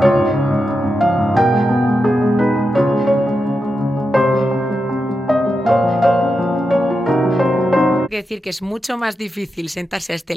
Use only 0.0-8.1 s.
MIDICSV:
0, 0, Header, 1, 2, 480
1, 0, Start_track
1, 0, Tempo, 684151
1, 10, Time_signature, 4, 2, 24, 8
1, 2410, Tempo, 715990
1, 2890, Tempo, 754717
1, 3850, Tempo, 693642
1, 5527, End_track
2, 0, Start_track
2, 0, Title_t, "Felt piano"
2, 0, Program_c, 0, 0
2, 0, Control_c, 0, 64, 127
2, 0, Note_on_c, 0, 37, 62
2, 13, Note_on_c, 0, 73, 93
2, 19, Control_c, 0, 64, 0
2, 33, Note_on_c, 0, 65, 66
2, 115, Note_on_c, 0, 44, 46
2, 159, Control_c, 0, 64, 127
2, 235, Note_on_c, 0, 49, 45
2, 344, Note_off_c, 0, 44, 0
2, 354, Note_on_c, 0, 44, 45
2, 450, Note_off_c, 0, 73, 0
2, 460, Note_off_c, 0, 49, 0
2, 470, Note_on_c, 0, 49, 48
2, 575, Note_off_c, 0, 44, 0
2, 586, Note_on_c, 0, 44, 44
2, 706, Note_on_c, 0, 77, 81
2, 717, Note_on_c, 0, 53, 47
2, 819, Note_off_c, 0, 44, 0
2, 830, Note_on_c, 0, 44, 45
2, 918, Note_off_c, 0, 37, 0
2, 932, Note_off_c, 0, 77, 0
2, 936, Note_off_c, 0, 49, 0
2, 937, Note_off_c, 0, 65, 0
2, 943, Note_on_c, 0, 47, 57
2, 948, Note_off_c, 0, 44, 0
2, 948, Note_off_c, 0, 53, 0
2, 958, Note_on_c, 0, 79, 91
2, 964, Control_c, 0, 64, 0
2, 964, Note_on_c, 0, 70, 63
2, 1067, Control_c, 0, 64, 127
2, 1070, Note_on_c, 0, 56, 44
2, 1186, Note_on_c, 0, 59, 46
2, 1305, Note_off_c, 0, 56, 0
2, 1315, Note_on_c, 0, 56, 42
2, 1411, Note_off_c, 0, 79, 0
2, 1424, Note_off_c, 0, 59, 0
2, 1433, Note_on_c, 0, 68, 69
2, 1435, Note_on_c, 0, 59, 45
2, 1544, Note_off_c, 0, 56, 0
2, 1555, Note_on_c, 0, 56, 45
2, 1675, Note_on_c, 0, 71, 70
2, 1682, Note_on_c, 0, 63, 45
2, 1687, Note_off_c, 0, 68, 0
2, 1784, Note_off_c, 0, 56, 0
2, 1795, Note_on_c, 0, 56, 39
2, 1891, Note_off_c, 0, 47, 0
2, 1901, Note_off_c, 0, 70, 0
2, 1908, Note_off_c, 0, 59, 0
2, 1916, Note_off_c, 0, 56, 0
2, 1917, Note_off_c, 0, 63, 0
2, 1926, Note_on_c, 0, 49, 56
2, 1928, Note_off_c, 0, 71, 0
2, 1929, Note_on_c, 0, 73, 76
2, 1933, Control_c, 0, 64, 0
2, 1947, Note_on_c, 0, 65, 55
2, 2043, Note_on_c, 0, 56, 43
2, 2066, Control_c, 0, 64, 127
2, 2142, Note_off_c, 0, 73, 0
2, 2153, Note_on_c, 0, 73, 71
2, 2161, Note_off_c, 0, 49, 0
2, 2172, Note_on_c, 0, 49, 41
2, 2279, Note_off_c, 0, 56, 0
2, 2290, Note_on_c, 0, 56, 42
2, 2403, Note_off_c, 0, 49, 0
2, 2413, Note_on_c, 0, 49, 45
2, 2522, Note_off_c, 0, 56, 0
2, 2532, Note_on_c, 0, 56, 40
2, 2615, Note_off_c, 0, 73, 0
2, 2637, Note_off_c, 0, 49, 0
2, 2647, Note_on_c, 0, 49, 41
2, 2755, Note_off_c, 0, 56, 0
2, 2765, Note_on_c, 0, 56, 38
2, 2876, Note_off_c, 0, 65, 0
2, 2883, Note_off_c, 0, 49, 0
2, 2883, Note_on_c, 0, 72, 84
2, 2886, Note_off_c, 0, 56, 0
2, 2889, Note_on_c, 0, 48, 52
2, 2898, Note_on_c, 0, 67, 59
2, 2899, Control_c, 0, 64, 0
2, 2999, Control_c, 0, 64, 127
2, 3004, Note_on_c, 0, 55, 42
2, 3119, Note_on_c, 0, 60, 42
2, 3229, Note_off_c, 0, 55, 0
2, 3239, Note_on_c, 0, 55, 39
2, 3352, Note_off_c, 0, 60, 0
2, 3361, Note_on_c, 0, 60, 41
2, 3476, Note_off_c, 0, 55, 0
2, 3486, Note_on_c, 0, 55, 35
2, 3587, Note_off_c, 0, 72, 0
2, 3598, Note_off_c, 0, 60, 0
2, 3608, Note_on_c, 0, 60, 43
2, 3616, Note_on_c, 0, 75, 68
2, 3715, Note_off_c, 0, 55, 0
2, 3725, Note_on_c, 0, 55, 37
2, 3825, Note_off_c, 0, 48, 0
2, 3830, Note_off_c, 0, 67, 0
2, 3840, Note_off_c, 0, 60, 0
2, 3843, Note_off_c, 0, 55, 0
2, 3843, Note_on_c, 0, 46, 54
2, 3851, Note_on_c, 0, 77, 80
2, 3859, Note_off_c, 0, 75, 0
2, 3861, Control_c, 0, 64, 0
2, 3870, Note_on_c, 0, 73, 59
2, 3871, Note_on_c, 0, 72, 58
2, 3969, Note_on_c, 0, 53, 39
2, 3984, Control_c, 0, 64, 127
2, 4090, Note_off_c, 0, 77, 0
2, 4097, Note_on_c, 0, 58, 41
2, 4100, Note_on_c, 0, 77, 81
2, 4101, Note_off_c, 0, 72, 0
2, 4104, Note_off_c, 0, 73, 0
2, 4112, Note_on_c, 0, 72, 61
2, 4115, Note_on_c, 0, 73, 60
2, 4226, Note_on_c, 0, 61, 42
2, 4339, Note_off_c, 0, 53, 0
2, 4350, Note_on_c, 0, 53, 46
2, 4453, Note_off_c, 0, 61, 0
2, 4464, Note_on_c, 0, 61, 40
2, 4556, Note_off_c, 0, 77, 0
2, 4562, Note_off_c, 0, 73, 0
2, 4573, Note_on_c, 0, 73, 75
2, 4581, Note_off_c, 0, 58, 0
2, 4592, Note_on_c, 0, 58, 44
2, 4710, Note_on_c, 0, 65, 45
2, 4791, Note_off_c, 0, 46, 0
2, 4801, Note_off_c, 0, 73, 0
2, 4802, Note_off_c, 0, 72, 0
2, 4813, Note_off_c, 0, 53, 0
2, 4813, Note_off_c, 0, 61, 0
2, 4819, Note_on_c, 0, 70, 76
2, 4821, Note_off_c, 0, 58, 0
2, 4823, Note_off_c, 0, 65, 0
2, 4824, Note_on_c, 0, 48, 54
2, 4832, Control_c, 0, 64, 0
2, 4834, Note_on_c, 0, 63, 55
2, 4837, Note_on_c, 0, 66, 52
2, 4945, Note_on_c, 0, 54, 44
2, 4970, Control_c, 0, 64, 127
2, 5049, Note_on_c, 0, 72, 72
2, 5058, Note_on_c, 0, 60, 45
2, 5067, Note_off_c, 0, 70, 0
2, 5166, Note_off_c, 0, 54, 0
2, 5176, Note_on_c, 0, 54, 43
2, 5269, Note_off_c, 0, 72, 0
2, 5280, Note_on_c, 0, 72, 80
2, 5291, Note_off_c, 0, 63, 0
2, 5294, Note_off_c, 0, 60, 0
2, 5295, Note_off_c, 0, 66, 0
2, 5301, Note_on_c, 0, 63, 58
2, 5304, Note_on_c, 0, 60, 47
2, 5305, Note_on_c, 0, 66, 52
2, 5407, Note_off_c, 0, 54, 0
2, 5417, Note_on_c, 0, 54, 46
2, 5527, Note_off_c, 0, 48, 0
2, 5527, Note_off_c, 0, 54, 0
2, 5527, Note_off_c, 0, 60, 0
2, 5527, Note_off_c, 0, 63, 0
2, 5527, Note_off_c, 0, 66, 0
2, 5527, Note_off_c, 0, 72, 0
2, 5527, End_track
0, 0, End_of_file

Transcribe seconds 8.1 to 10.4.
que decir que es mucho más difícil sentarse a este